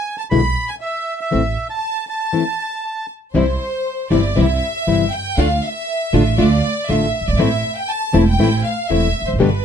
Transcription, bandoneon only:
0.00 0.16 G#5 medium
0.18 0.24 A5 medium
0.30 0.70 B5 medium
0.69 0.75 G#5 medium
0.81 1.20 E5 medium
1.21 1.67 E5 medium
1.70 2.05 A5 medium
2.09 3.06 A5 medium

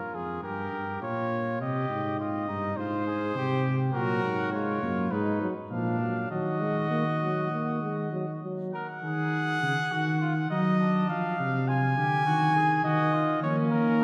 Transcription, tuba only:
0.13 0.42 F2 medium
0.42 0.72 G2 medium
0.72 1.01 G2 medium
1.02 1.62 A#2 medium
1.60 1.89 C3 medium
1.89 2.50 G#2 medium
2.48 2.77 G2 medium
2.77 3.34 G#2 medium
3.35 3.93 C3 medium
3.94 4.23 A#2 medium
4.24 4.81 G#2 medium
4.83 5.11 F#2 medium
5.12 5.49 G#2 medium
5.71 6.27 A#2 medium
6.31 8.39 D#3 medium
9.03 9.58 D#3 medium
9.63 9.76 C#3 medium
9.92 10.50 D#3 loud
10.51 11.08 F#3 loud
11.10 11.38 F3 medium
11.39 11.96 C3 medium
11.97 12.28 D3 medium
12.27 12.84 D#3 medium
12.85 13.42 D#3 loud
13.43 13.72 F3 medium
13.73 14.03 D#3 medium

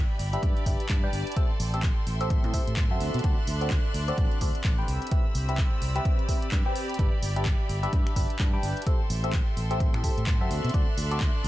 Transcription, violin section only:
0.00 1.35 G4 medium
0.00 1.35 E5 medium
0.00 1.35 B5 medium
1.37 2.99 A4 medium
1.37 2.99 G5 medium
1.37 4.85 C6 medium
3.01 4.86 D5 medium
3.01 4.86 F#6 loud
4.88 6.97 C4 medium
4.88 8.82 B5 medium
4.88 6.97 E6 loud
6.99 8.85 G4 medium
6.99 8.85 E5 medium
8.86 10.49 A4 medium
8.86 10.49 G5 medium
8.86 11.47 C6 medium
10.51 11.47 D5 medium
10.51 11.47 F#6 medium

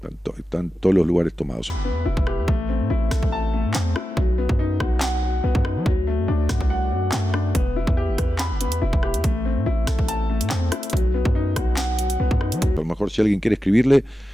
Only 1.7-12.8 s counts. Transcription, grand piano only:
1.70 1.83 B3 medium
1.70 2.04 E4 medium
1.70 2.25 G4 medium
1.70 2.48 B4 medium
1.70 2.48 B5 medium
1.85 2.48 B3 medium
2.05 2.48 E4 medium
2.27 2.48 G4 medium
2.48 3.52 A3 medium
2.69 3.73 C4 medium
2.90 3.94 E4 medium
3.11 4.17 A4 medium
3.32 4.17 A5 loud
3.53 4.17 A3 medium
3.74 4.17 C4 medium
3.96 4.17 E4 medium
4.17 5.21 F#3 medium
4.38 5.42 B3 medium
4.59 5.63 D#4 medium
4.80 5.86 F#4 medium
5.01 5.86 F#5 loud
5.22 5.84 F#3 medium
5.44 5.86 B3 medium
5.65 5.86 D#4 medium
5.86 6.90 F#3 loud
6.07 7.11 A3 medium
6.28 7.32 D4 medium
6.49 7.55 F#4 medium
6.70 7.55 F#5 medium
6.91 7.55 F#3 medium
7.13 7.55 A3 medium
7.34 7.55 D4 medium
7.55 8.59 B3 medium
7.76 8.80 E4 medium
7.97 9.01 G4 medium
8.18 9.24 B4 medium
8.39 9.24 B5 medium
8.61 9.24 B3 medium
8.82 9.24 E4 medium
9.03 9.24 G4 medium
9.24 10.28 A3 medium
9.45 10.49 C4 medium
9.66 10.70 E4 medium
9.87 10.93 A4 medium
10.08 10.93 A5 medium
10.30 10.93 A3 medium
10.50 10.93 C4 medium
10.72 10.93 E4 medium
10.93 11.97 F#3 medium
11.14 12.18 B3 medium
11.35 12.39 D#4 medium
11.56 12.62 F#4 medium
11.77 12.62 F#5 loud
11.98 12.60 F#3 medium
12.20 12.62 B3 medium
12.41 12.62 D#4 medium
12.62 12.77 F#3 loud

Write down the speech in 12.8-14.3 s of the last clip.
A lo mejor si alguien quiere escribirle,